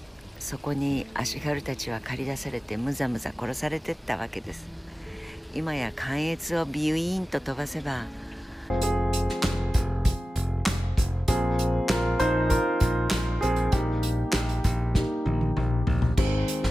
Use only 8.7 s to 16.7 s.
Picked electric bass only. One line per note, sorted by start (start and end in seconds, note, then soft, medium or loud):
8.70 9.27 F1 medium
9.44 9.69 F1 medium
9.75 10.12 F1 medium
10.36 10.61 F1 medium
10.66 10.91 F1 medium
10.98 11.23 F1 medium
11.28 11.78 A#1 medium
11.89 12.14 A#1 medium
12.20 12.58 A#1 loud
12.81 13.06 A#1 medium
13.12 13.37 A#1 medium
13.43 13.68 A#1 medium
13.72 14.23 A#1 medium
14.34 14.59 A#1 medium
14.65 15.02 A#1 medium
15.26 15.51 A#1 medium
15.57 15.82 A#1 medium
15.87 16.12 A#1 medium
16.18 16.43 G#1 medium
16.64 16.70 G#1 medium